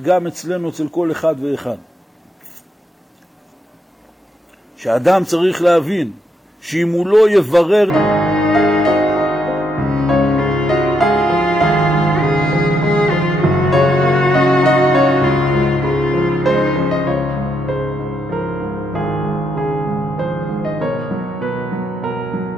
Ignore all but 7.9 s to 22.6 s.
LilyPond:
<<
  \new Staff \with { instrumentName = "Cello" } { \time 3/4 \key des \major \tempo 4 = 98 ees'2~ ees'8 r8 | des'4 f'4 f'4~ | f'4 aes'4 aes'8 f'8 | ges'2. |
f'4 f'4 ees'8 des'8 | r2. | r2. | r2. | }
  \new Staff \with { instrumentName = "Grand piano" } { \time 3/4 \key des \major << { ees''4 f''8 ees''4 r8 | r8 des''4 ees''8 f''4 | f''2 r4 | r8 des''4 ees''8 ees''8 des''8~ |
des''2 c''8. ees''16 | des''4 c''4 bes'4 | aes'4 aes'4 c''8. ees''16 | des''4 ces''4 bes'4 | } \\ { aes'4 aes'8 ges'4 r8 | r8 f'4 ges'8 aes'4 | aes'2 r4 | r8 f'4 ges'8 ges'8 f'8~ |
f'2 r4 | f'4. r4. | f'4. r4. | bes'4. r4. | } >> }
  \new Staff \with { instrumentName = "Grand piano" } { \clef bass \time 3/4 \key des \major <aes,, aes,>8 ees8 aes8 c'8 ees'8 c'8 | des,8 aes,8 des4 aes8 f8 | aes,,8 aes,8 des8 f8 aes8 f8 | <ges,, ges,>8 des8 bes8 des'8 ees'8 des'8 |
des,8 aes,8 des8 f8 aes8 f8 | des,8 aes,8 des8 aes,8 f8 aes,8 | aes,,8 aes,8 des8 aes,8 f8 aes,8 | ces8 ges8 ces8 ges8 ces8 ges8 | }
>>